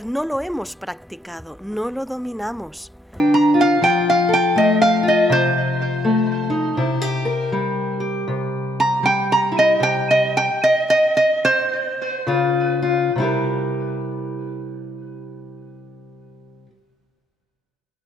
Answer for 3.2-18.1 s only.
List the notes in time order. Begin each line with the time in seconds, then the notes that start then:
Already playing: D3 G3 D4 B4 G5
3.34 A#5
3.54 F4
3.61 F5
3.82 F3 F4 G5
4.10 F5
4.29 A4
4.34 G5
4.56 A3 D#5
4.82 F5
5.03 F4
5.08 D#5
5.30 C3 C5
6.05 A3
6.50 D#4
6.77 C3 E4
7.02 G4
7.25 A#4
7.52 G3
8.00 G4
8.28 C3
8.80 A#5
9.03 G3 G5
9.32 A#5
9.52 E4
9.59 D#5
9.80 C3 G4 G5
10.11 D#5
10.37 G5
10.64 D#5
10.90 D#5
11.17 D#5
11.45 C5
12.27 C#3 F4
12.82 F4
13.16 C3 G3
13.20 E4 G4
13.24 A#4